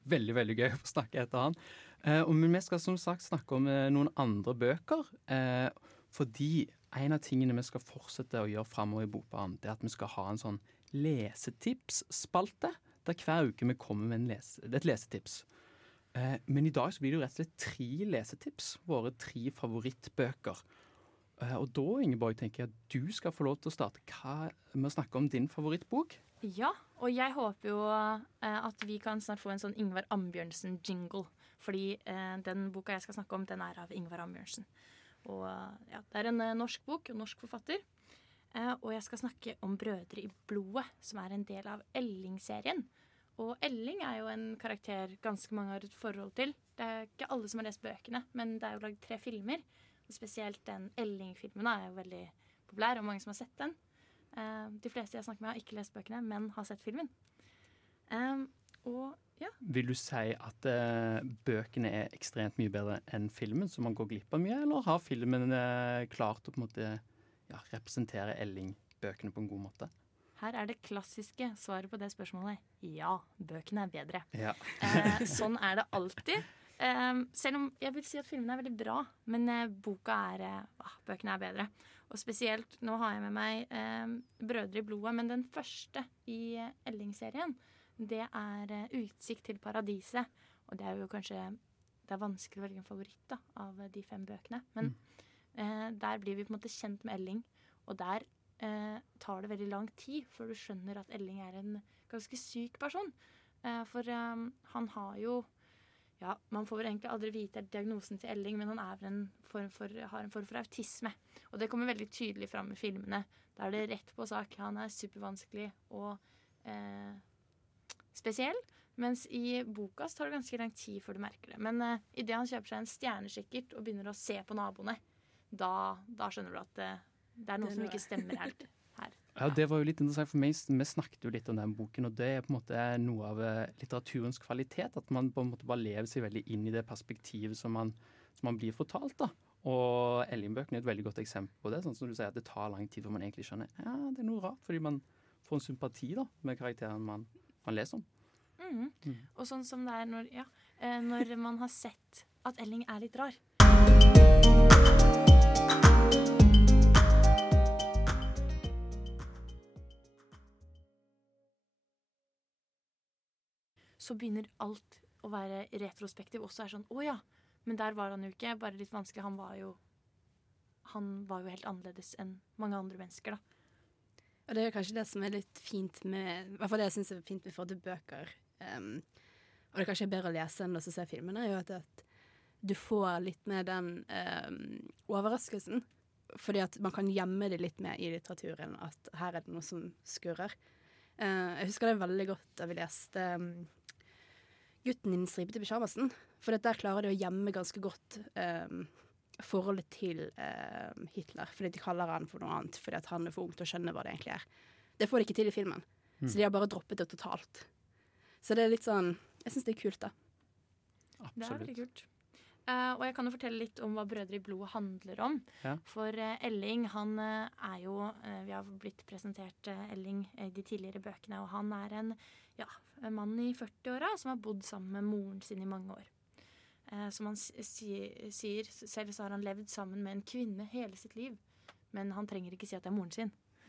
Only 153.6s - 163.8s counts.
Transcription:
Already playing: F1 F2 C4 G4
153.60 G#3
153.87 G1 C4
154.01 claves, shaker
154.15 D#1 D#3, kick, shaker
154.43 A#3, claves, shaker
154.71 C#4, kick, clap, shaker
154.85 clap, claves, shaker
154.99 G4, shaker
155.13 shaker
155.27 C#4, kick, claves, shaker
155.41 shaker
155.55 G4, shaker
155.70 clap, claves, shaker
155.83 A#3, kick, clap, shaker
156.11 C#4, claves, shaker
156.26 shaker
156.39 G#1 G#3, kick, shaker
156.54 claves
156.67 C4, shaker
156.82 shaker
156.95 D#4, kick, clap, claves, shaker
157.10 shaker
157.23 G4, shaker
157.38 claves, shaker
157.51 D#4, kick, shaker
157.66 shaker
157.79 G4, claves, shaker
157.94 G#1, shaker
158.07 C4, kick, clap, shaker
158.22 claves
158.35 A#1 C#4, shaker
158.49 D#4, shaker
158.63 A#1 A#2, kick, claves, shaker
158.91 G#3, shaker
159.06 claves, shaker
159.20 C#4, kick, clap, shaker
159.34 clap, shaker
159.48 G#4, claves, shaker
159.63 shaker
159.76 C#4, kick, shaker
159.90 claves, shaker
160.04 G#4, shaker
160.19 clap, shaker
160.32 G#3, kick, clap, claves, shaker
160.47 shaker
160.60 D#2 C#4, shaker
160.75 claves, shaker

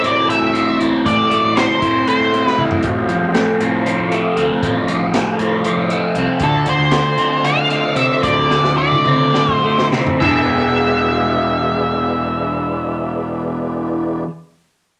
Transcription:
Already playing: A2 E3 A3 C4
0.03 A2 E4, closed hi-hat
0.07 D5
0.29 A3 E5, closed hi-hat
0.42 A2
0.53 C4, closed hi-hat
0.79 A1 E4, closed hi-hat
1.04 A1 A2 D5, kick, closed hi-hat
1.31 A3, closed hi-hat
1.45 A1
1.56 C4 C5, snare, closed hi-hat
1.82 A2 E4, kick, closed hi-hat
2.07 A3 C5, closed hi-hat
2.21 A2
2.33 C4, closed hi-hat
2.47 B4, snare
2.58 A1 E4, mid tom
2.71 floor tom
2.83 A1 A2 F4 A4, kick, closed hi-hat
2.87 C5 F5
3.08 F3, closed hi-hat
3.23 A1
3.34 A3, snare, closed hi-hat
3.61 A2 C4, closed hi-hat
3.86 F3, closed hi-hat
3.99 A2
4.12 A3, closed hi-hat
4.37 D2 C4, closed hi-hat
4.63 A1 A2, kick, closed hi-hat
4.88 F3, closed hi-hat
5.01 A1
5.14 A3, snare, closed hi-hat
5.39 A2 C4, closed hi-hat
5.64 F3, closed hi-hat
5.77 A2
5.90 A3, closed hi-hat
6.15 C2 C4, closed hi-hat
6.40 D2 D3 D5, kick, closed hi-hat
6.44 A4
6.66 D3 C5, closed hi-hat
6.79 D2
6.91 A3, snare, closed hi-hat
7.18 D3 C4, closed hi-hat
7.44 D3 F5, snare, closed hi-hat
7.56 D3
7.69 A3, closed hi-hat
7.95 C3 C4 E5, closed hi-hat
8.23 D2 D3 D5 E5, kick, closed hi-hat
8.49 D3, snare
8.64 D2, snare
8.77 A3 D5
8.91 mid tom
9.05 D3 C4, mid tom
9.34 D3, snare
9.48 D3, kick
9.54 C5
9.64 A3
9.78 snare
9.91 C3 C4, snare
10.07 floor tom
10.20 E1 E3 B3 E4 G#4 B4 D5 E5, kick, floor tom, china
10.25 D4 G#4

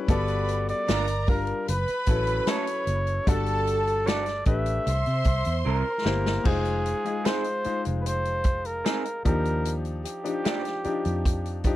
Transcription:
Already playing: G3 C#4 E4 A4
0.08 G1 G3 B3 F#4 A4 B4 D5 B5, kick, closed hi-hat
0.28 closed hi-hat
0.49 closed hi-hat
0.69 D5, closed hi-hat
0.88 G1 A#3 D4 F4 A#4 A#5, snare, closed hi-hat
1.07 closed hi-hat
1.27 G3 D4 F4 A#4, kick, open hi-hat
1.47 closed hi-hat
1.68 F#1 B4 B5, closed hi-hat
1.88 muted fingered electric bass stroke, closed hi-hat
2.06 A1 F#3 C#4 E4 A4, kick, closed hi-hat
2.27 closed hi-hat
2.47 A3 C#4 E4 A4 C#5, snare, closed hi-hat
2.67 closed hi-hat
2.87 F#1, closed hi-hat
3.07 closed hi-hat
3.27 G1 G3 D4 F#4 A4 A5, kick, closed hi-hat
3.46 closed hi-hat
3.67 closed hi-hat
3.87 closed hi-hat
4.06 G3 D4 F#4 A4 D5, snare, closed hi-hat
4.26 snare, closed hi-hat
4.45 A1 A3 D4 G4 B4 E5, kick, closed hi-hat
4.66 closed hi-hat
4.87 C2 C5 C6, closed hi-hat
5.06 C3, closed hi-hat
5.24 C2, kick, closed hi-hat
5.45 E2, closed hi-hat
5.65 C2 G3 C4 E4 A#4
6.05 G1 A#3 E4 G4 C5, snare
6.26 snare
6.44 F1 G#3 D#4 F4 G#4 C5, kick, crash
6.65 closed hi-hat
6.86 closed hi-hat
7.05 G#3 D#4 F4 G#4, closed hi-hat
7.24 G#3 C4 D#4 G#4 C5, snare, closed hi-hat
7.44 closed hi-hat
7.64 G#3 D#4 F4 C5, muted fingered electric bass stroke, closed hi-hat
7.85 F1, closed hi-hat
8.01 B4
8.06 C5, closed hi-hat
8.25 closed hi-hat
8.44 kick, closed hi-hat
8.65 A#4, closed hi-hat
8.85 G#3 C4 D#4 G#4, snare, closed hi-hat
9.05 closed hi-hat
9.25 D#2 F3 D4 D#4 G4 A#4, kick, closed hi-hat
9.45 closed hi-hat
9.65 closed hi-hat
9.85 closed hi-hat
10.05 G4, closed hi-hat
10.24 F3 D4 D#4 G4, closed hi-hat
10.44 F3 A#3 D4 G4, snare, closed hi-hat
10.65 snare, closed hi-hat
10.84 F3 D4 D#4 G4, muted fingered electric bass stroke, closed hi-hat
11.05 F2, closed hi-hat
11.25 kick, closed hi-hat
11.45 closed hi-hat
11.64 F3 D4 D#4 G4, kick, closed hi-hat

